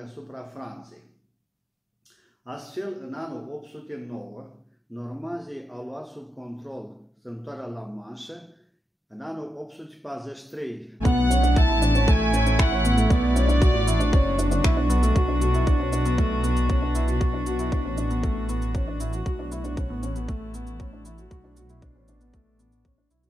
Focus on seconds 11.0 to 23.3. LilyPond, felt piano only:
\new Staff \with { instrumentName = "Felt piano" } { \time 4/4 \key fis \phrygian \tempo 4 = 117 b8 cis'16 d'16 e'16 e'16 d'16 cis'16 a8 cis'16 cis'16 e'16 cis'16 b16 a16 | b8 cis'16 d'16 fis'16 fis'16 e'16 d'16 cis'8 d'16 d'16 e'16 d'16 b16 a16 | fis'16 d'16 fis'16 e'16 d'16 cis'16 d'16 b16 a8 b8 cis'16 d'16 e'16 fis'16 | fis'16 d'16 fis'16 e'16 d'16 cis'16 d'16 b16 a8 b8 cis'16 d'16 e'16 fis'16 |
fis'16 d'16 e'16 d'16 cis'16 b16 cis'16 b16 a8 b8 cis'16 d'16 e'16 fis'16 | fis'16 d'16 fis'16 e'16 d'16 cis'16 d'16 b16 a8 b8 cis'16 d'16 e'16 fis'16 | }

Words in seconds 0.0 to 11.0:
asupra Franței. Astfel, în anul 809, normanzii au luat sub control strâmtoarea la Manșă, în anul 843